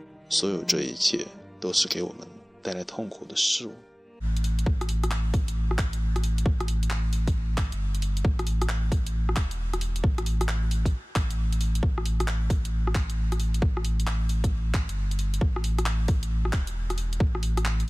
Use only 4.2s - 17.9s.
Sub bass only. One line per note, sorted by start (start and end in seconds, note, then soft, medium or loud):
4.20 4.65 A1 loud
4.66 6.44 A1 loud
6.45 7.70 A1 loud
7.72 8.24 G1 medium
8.24 9.35 A1 loud
9.36 10.03 E1 medium
10.04 10.92 A1 loud
11.15 11.82 A1 medium
11.83 13.61 A1 loud
13.62 14.87 A1 loud
14.88 15.40 G1 medium
15.41 16.52 A1 loud
16.53 17.19 E1 medium
17.20 17.90 A1 loud